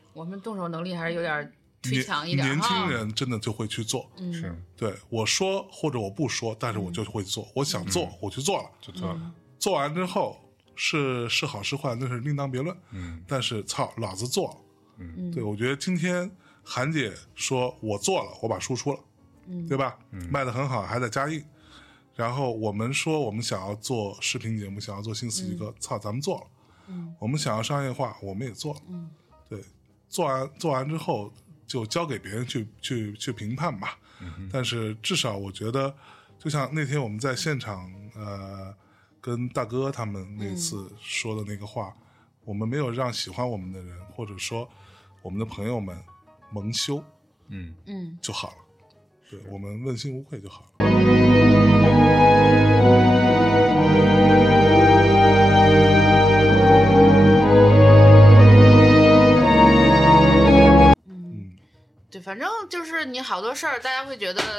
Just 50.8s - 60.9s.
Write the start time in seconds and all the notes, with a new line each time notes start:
Already playing: G#1 G#2 B3 D#4
50.82 F#3 B4 D#5
51.34 E3
51.86 D#3 B4 G#5
52.34 D#3
52.82 F#3 B3 D#4 F#5
53.30 E3
53.73 G1 G2 D#3 A#3 D#4 G5
54.21 D#3
54.66 E3 G3 A#4
55.11 D#3
55.59 D#3
56.52 E3 A#3 C#4 A#4
56.98 D#3
57.44 G#1 G#2 D#3 B3 D#4 G#4 B4
57.69 C#5
58.39 B3 B4 D#5
59.44 C#2 E3 A#3 C#5 A#5
59.96 C#4
60.46 A#3 C#5 G#5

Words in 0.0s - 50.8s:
我们动手能力还是有点忒年强一点年轻。人真的就会去做。是对我说或者我不说，但是我就会做。我想做，我去做了。就做了，做完之后是是好是坏，那是另当别论。嗯，但是操，老子做了。嗯，对，我觉得今天韩姐说我做了，我把书出了，嗯，对吧？嗯卖的很好，还在加印。然后我们说我们想要做视频节目，想要做新四季歌，操，咱们做了。嗯，我们想要商业化，我们也做了。嗯，对，做完做完之后就交给别人去去去评判吧。但是至少我觉得，就像那天我们在现场呃跟大哥他们那次说的那个话，我们没有让喜欢我们的人或者说我们的朋友们蒙羞嗯。嗯，就好了，对我们问心无愧就好了。